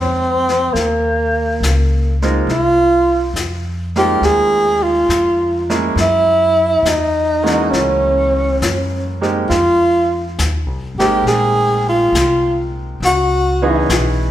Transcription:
Already playing: upright bass F2, grand piano G#3 A#3 C#4 D#4 C5, tenor saxophone C4
0.48 snare
0.73 upright bass D#2, tenor saxophone A#3, brush sweep, snare
1.60 upright bass C#2, snare, hi-hat pedal
2.22 grand piano G#3 A#3 C4 D#4 F4, snare
2.47 upright bass C2, brush sweep, snare
2.51 tenor saxophone F4
3.34 upright bass F2, snare, hi-hat pedal
3.95 grand piano G#3 A#3 C4 D#4 F4, tenor saxophone G4, snare
4.21 upright bass D#2, tenor saxophone G#4, brush sweep, snare
4.83 tenor saxophone F4
5.09 upright bass F2, snare, hi-hat pedal
5.70 grand piano G#3 A#3 C#4 E4 G#4, snare
5.96 upright bass F#2, brush sweep, snare
6.00 tenor saxophone E4
6.83 upright bass E2, tenor saxophone D#4, snare, hi-hat pedal
7.43 grand piano E3 G#3 A#3 C#4 F#4, snare
7.71 upright bass C#2, tenor saxophone C#4, brush sweep, snare
8.61 upright bass F#2, snare, hi-hat pedal
9.21 grand piano G#3 A#3 C4 D#4 G4, snare
9.49 upright bass F2, tenor saxophone F4, brush sweep, snare
10.39 upright bass D#2, snare, hi-hat pedal
10.66 upright bass C2
10.95 upright bass G#1
10.99 grand piano G#3 A#3 C4 D#4 G4, tenor saxophone G4, snare
11.23 upright bass A#1
11.27 tenor saxophone G#4, brush sweep, snare
11.89 tenor saxophone F4
12.12 upright bass C2, snare, hi-hat pedal
13.00 upright bass C#2, brush sweep, snare
13.05 tenor saxophone F#4
13.62 grand piano E3 B3 C#4 D#4 G#4
13.89 upright bass B1, snare, hi-hat pedal

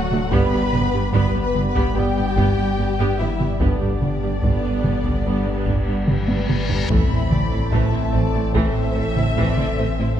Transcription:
Already playing: sub bass D1, analog synth pad F#3 A3 A4 D5, french horn section F#3, violin section F#4 F#5
0.11 cello section D2, viola section A3 F#4, taiko mid
0.30 sub bass G1, double bass section G1, cello section G2, analog synth pad G3 B3 G4 D5, trombone section G3 B3, french horn section B3, viola section B3 G4, violin section B4 B5, taiko
0.52 cello section G2, viola section B3 G4
0.72 double bass section G1, cello section G2, viola section B3 G4, taiko mid
0.93 cello section G2, viola section B3 G4
1.13 double bass section G1, cello section G2, french horn section B3, viola section B3 G4, violin section B4 B5, taiko
1.34 cello section G2, viola section B3 G4
1.41 french horn section B3, violin section B4 B5
1.54 double bass section G1, cello section G2, viola section B3 G4, taiko mid
1.68 french horn section B3, violin section B4 B5
1.75 cello section G2, viola section B3 G4, taiko
1.95 double bass section G1, cello section G2, french horn section G3, trombone section G3 B3, viola section B3 G4, violin section G4 G5
2.17 cello section G2, viola section B3 G4
2.37 double bass section G1, cello section G2, viola section B3 G4, taiko
2.58 cello section G2, viola section B3 G4
2.78 double bass section G1, cello section G2, viola section B3 G4
3.00 cello section G2, viola section B3 G4
3.19 double bass section G1, cello section G2, french horn section E3, viola section B3 G4, violin section E4 E5
3.40 cello section G2, viola section B3 G4, taiko mid
3.60 double bass section G1, sub bass G1, cello section G2, french horn section D3, analog synth pad G3 B3 G4 D5, trombone section G3 B3, viola section B3 G4, violin section D4 D5, taiko, reverse cymbal
3.81 cello section G2, viola section B3 G4
4.02 double bass section G1, cello section G2, viola section B3 G4, taiko mid
4.23 cello section G2, viola section B3 G4
4.42 double bass section G1, cello section G2, viola section B3, taiko
4.64 cello section G2
4.84 double bass section G1, cello section G2, taiko mid
5.04 cello section G2, taiko
5.25 double bass section G1, cello section G2, trombone section G3 B3, viola section B3
5.46 cello section G2
5.52 viola section B3
5.66 double bass section G1, cello section G2, taiko
5.80 viola section B3
5.87 cello section G2
6.08 double bass section G1, cello section G2, viola section G3, violin section B4, taiko mid
6.28 cello section G2, taiko high
6.49 double bass section G1, cello section G2, taiko mid
6.69 cello section G2, taiko low
6.89 double bass section A1, sub bass A1, cello section A2, trombone section A2 A3, viola section E3 A3, analog synth pad E3 C4 A4 C5, french horn section C4 A4, violin section E5 B5, taiko, sub drop
7.11 cello section A2, viola section C4 E4
7.31 double bass section A1, cello section A2, viola section A3 C4, violin section D5, taiko mid
7.52 cello section A2, viola section C4 E4
7.72 double bass section A1, cello section A2, viola section E3 A3, violin section E5 A5, taiko
7.93 cello section A2, viola section C4 E4
8.13 double bass section A1, cello section A2, viola section A3 C4, violin section D5
8.34 cello section A2, viola section C4 E4
8.53 double bass section A1, cello section A2, viola section E3 A3, violin section C5 E5, taiko
8.95 double bass section A1, cello section A2, viola section A3 C4, violin section A4
9.17 cello section A2, viola section C4 E4, taiko mid
9.37 double bass section A1, cello section A2, viola section E3 A3, violin section D5, taiko
9.58 cello section A2, viola section C4 E4, taiko mid
9.77 double bass section A1, cello section A2, viola section A3 C4, violin section C5
9.98 cello section A2, viola section C4 E4

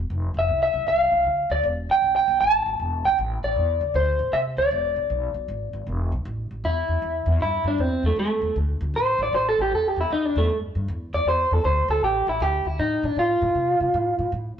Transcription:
0.10 upright bass F1
0.34 upright bass F1
0.39 clean electric guitar E5
0.48 upright bass C2
0.63 clean electric guitar E5
0.74 upright bass C2
0.87 upright bass C2, clean electric guitar F5
1.12 upright bass C2
1.25 upright bass D2
1.50 upright bass D2, clean electric guitar D5
1.63 upright bass E1
1.89 upright bass B1, clean electric guitar G5
2.02 upright bass B1
2.16 clean electric guitar G5
2.28 upright bass B1
2.41 upright bass G#1, clean electric guitar A5
2.66 upright bass G#1
2.80 upright bass E1
3.05 upright bass B1, clean electric guitar G5
3.19 upright bass A1
3.43 upright bass A1, clean electric guitar D5
3.56 upright bass E2
3.81 upright bass C#2
3.94 upright bass D2, clean electric guitar C5
4.19 upright bass A2
4.32 upright bass C3, clean electric guitar E5
4.57 upright bass D2, clean electric guitar D5
4.71 upright bass E1
4.96 upright bass B1
5.10 upright bass B1
5.34 upright bass B1
5.48 upright bass G#1
5.73 upright bass G#1
5.87 upright bass E1
6.12 upright bass B1
6.25 upright bass A1
6.51 upright bass A1
6.64 upright bass E2, clean electric guitar E4
6.88 upright bass E2
7.02 upright bass E2
7.26 upright bass E2
7.40 upright bass G2, clean electric guitar E4
7.64 upright bass G2, clean electric guitar D4
7.78 upright bass E2, clean electric guitar C4
8.03 upright bass E2, clean electric guitar A3
8.16 upright bass E2, clean electric guitar A3
8.42 upright bass E2
8.56 upright bass D2
8.81 upright bass D2
8.94 upright bass A1, clean electric guitar C5
9.19 upright bass A1
9.23 clean electric guitar D5
9.33 upright bass A1, clean electric guitar C5
9.49 clean electric guitar A4
9.58 upright bass A1, clean electric guitar G4
9.72 upright bass E2, clean electric guitar A4
9.88 clean electric guitar G4
9.96 upright bass E2
10.01 clean electric guitar E4
10.10 upright bass E2, clean electric guitar D#4
10.25 clean electric guitar D4
10.36 upright bass E2, clean electric guitar A3
10.49 upright bass G2
10.75 upright bass G2
10.88 upright bass E2
11.13 upright bass E2, clean electric guitar D5
11.25 upright bass E2, clean electric guitar C5
11.51 upright bass E2, clean electric guitar A4
11.64 upright bass D2, clean electric guitar C5
11.88 upright bass D2, clean electric guitar A4
12.01 upright bass A1, clean electric guitar G4
12.27 upright bass A1, clean electric guitar E4
12.40 upright bass D2, clean electric guitar G4
12.65 upright bass D2, clean electric guitar E4
12.79 upright bass A2, clean electric guitar D#4
13.03 upright bass A2, clean electric guitar D4
13.16 upright bass A2, clean electric guitar F4
13.42 upright bass A2
13.55 upright bass C3
13.80 upright bass C3
13.94 upright bass A2
14.19 upright bass A2
14.32 upright bass A2

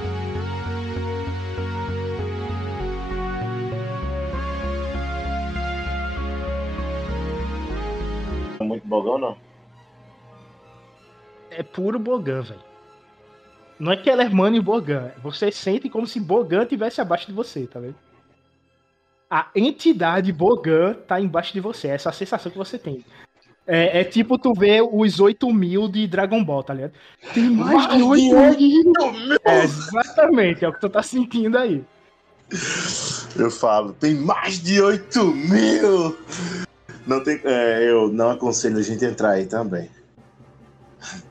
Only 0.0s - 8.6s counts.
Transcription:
Already playing: analog synth pad C#3 F#3 A#3 F#4, analog synth lead G#4
0.04 analog synth bass F#2
0.35 analog synth bass F#2, analog synth lead A#4
0.66 analog synth bass F#2
0.96 analog synth bass F#2, analog synth lead A#4
1.27 analog synth bass F#2
1.57 analog synth bass F#2, analog synth lead A#4
1.88 analog synth bass F#2
2.19 analog synth bass F#2, analog synth lead G#4
2.49 analog synth bass F#2
2.80 analog synth bass F#1, analog synth lead F#4
3.10 analog synth bass F#1, analog synth lead F#4
3.41 analog synth bass A#2
3.72 analog synth bass A#2, analog synth lead C#5
4.02 analog synth bass C#2, analog synth pad F3 G#3 F4
4.33 analog synth bass C#2, analog synth lead C#5
4.63 analog synth bass C#2
4.94 analog synth bass C#2, analog synth lead F5
5.25 analog synth bass C#2
5.55 analog synth bass C#2, analog synth lead F5
5.86 analog synth bass C#2
6.17 analog synth bass C#2, analog synth lead C#5
6.47 analog synth bass C#2, analog synth pad D#4
6.78 analog synth bass C#2, analog synth lead C#5
7.08 analog synth bass C#2, analog synth lead A#4
7.39 analog synth bass C#2
7.70 analog synth bass G#1, analog synth lead G#4
8.00 analog synth bass G#1
8.31 analog synth bass C#2, analog synth lead F#4

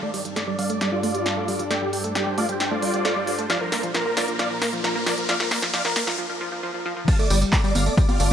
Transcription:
Already playing: analog synth pad G2 G3 D4 A4 D5, riser
0.03 synth arpeggio sound A3, supersaw synth D5
0.14 synth arpeggio sound G3, supersaw synth D5, open hi-hat
0.25 synth arpeggio sound G3, closed hi-hat
0.36 synth arpeggio sound A3, supersaw synth D5, snare, closed hi-hat
0.47 synth arpeggio sound G3, supersaw synth D5
0.59 synth arpeggio sound G3, supersaw synth D5 F5, open hi-hat
0.70 synth arpeggio sound A3, supersaw synth D5, closed hi-hat
0.81 synth arpeggio sound G3, supersaw synth D5, snare, closed hi-hat
0.92 synth arpeggio sound G3, supersaw synth F4 D5
1.03 synth arpeggio sound A3, open hi-hat
1.15 synth arpeggio sound G3, closed hi-hat
1.26 synth arpeggio sound G3, snare, closed hi-hat
1.37 synth arpeggio sound A3
1.48 synth arpeggio sound G3, open hi-hat
1.59 synth arpeggio sound G3, closed hi-hat
1.71 synth arpeggio sound A3, analog synth pad C5, supersaw synth D5 G5, snare, closed hi-hat
1.82 synth arpeggio sound G3, supersaw synth G4
1.93 synth arpeggio sound G3, supersaw synth G4, open hi-hat
2.04 synth arpeggio sound A3, closed hi-hat
2.15 synth arpeggio sound G3, supersaw synth G4, snare, closed hi-hat
2.27 synth arpeggio sound G3, supersaw synth G4
2.38 synth arpeggio sound A3, supersaw synth F4 D5, open hi-hat
2.49 synth arpeggio sound G3, supersaw synth G4, closed hi-hat
2.60 synth arpeggio sound G3, supersaw synth G4, snare, closed hi-hat
2.71 synth arpeggio sound A3, supersaw synth F4 D5
2.82 synth arpeggio sound G3, open hi-hat
2.94 synth arpeggio sound G3, closed hi-hat
3.05 synth arpeggio sound A3, snare, closed hi-hat
3.16 synth arpeggio sound G3
3.27 synth arpeggio sound G3, open hi-hat
3.39 synth arpeggio sound A3, closed hi-hat
3.50 analog synth pad A#2 A#3 F4, synth arpeggio sound F3, supersaw synth D5 F5, snare, closed hi-hat
3.61 synth arpeggio sound F3, supersaw synth A#4
3.72 synth arpeggio sound A#3, supersaw synth A#4, snare, open hi-hat
3.83 synth arpeggio sound F3, closed hi-hat
3.94 synth arpeggio sound F3, supersaw synth A#4, snare, closed hi-hat
4.06 synth arpeggio sound A#3, supersaw synth A#4
4.17 synth arpeggio sound F3, supersaw synth A#4 D5, snare, open hi-hat
4.28 synth arpeggio sound F3, supersaw synth A#4, closed hi-hat
4.39 synth arpeggio sound F3, supersaw synth D5 F5, snare, closed hi-hat
4.50 synth arpeggio sound F3, supersaw synth A#4
4.61 synth arpeggio sound A#3, supersaw synth A#4, snare, open hi-hat
4.73 synth arpeggio sound F3, closed hi-hat
4.84 synth arpeggio sound F3, supersaw synth A#4, snare, closed hi-hat
4.95 synth arpeggio sound A#3, supersaw synth A#4
5.06 synth arpeggio sound F3, supersaw synth A#4 D5, snare, open hi-hat
5.17 synth arpeggio sound F3, supersaw synth A#4, closed hi-hat
5.29 synth arpeggio sound F3, supersaw synth D5 F5, snare, closed hi-hat
5.40 synth arpeggio sound F3, supersaw synth A#4, snare
5.51 synth arpeggio sound A#3, supersaw synth A#4, snare, open hi-hat
5.62 synth arpeggio sound F3, snare, closed hi-hat
5.74 synth arpeggio sound F3, supersaw synth D5 F5, snare, closed hi-hat
5.85 synth arpeggio sound F3, supersaw synth A#4, snare
5.96 synth arpeggio sound A#3, supersaw synth A#4, snare, open hi-hat
6.07 synth arpeggio sound F3, snare, closed hi-hat
6.18 synth arpeggio sound F3
6.30 synth arpeggio sound F3
6.41 synth arpeggio sound F3
6.52 synth arpeggio sound F3
6.63 synth arpeggio sound F3
6.74 synth arpeggio sound F3
6.85 synth arpeggio sound F3
6.97 synth arpeggio sound F3
7.08 synth arpeggio sound G3, supersaw synth F5 A5, kick, closed hi-hat, tambourine, crash
7.19 synth arpeggio sound A3, supersaw synth D5, closed hi-hat, tambourine
7.30 analog synth bass G1, synth arpeggio sound G3, supersaw synth D5, open hi-hat, tambourine
7.42 synth arpeggio sound G3, closed hi-hat, tambourine
7.53 synth arpeggio sound A3, supersaw synth D5, kick, clap, closed hi-hat, tambourine
7.64 synth arpeggio sound G3, supersaw synth D5, closed hi-hat, tambourine
7.75 analog synth bass G1, synth arpeggio sound G3, supersaw synth D5 F5, open hi-hat, tambourine, high conga
7.86 synth arpeggio sound A3, supersaw synth D5, closed hi-hat, tambourine
7.97 synth arpeggio sound G3, supersaw synth D5, kick, closed hi-hat, tambourine
8.09 synth arpeggio sound G3, supersaw synth F4 D5, closed hi-hat, tambourine, high conga
8.20 analog synth bass G1, synth arpeggio sound A3, open hi-hat, tambourine

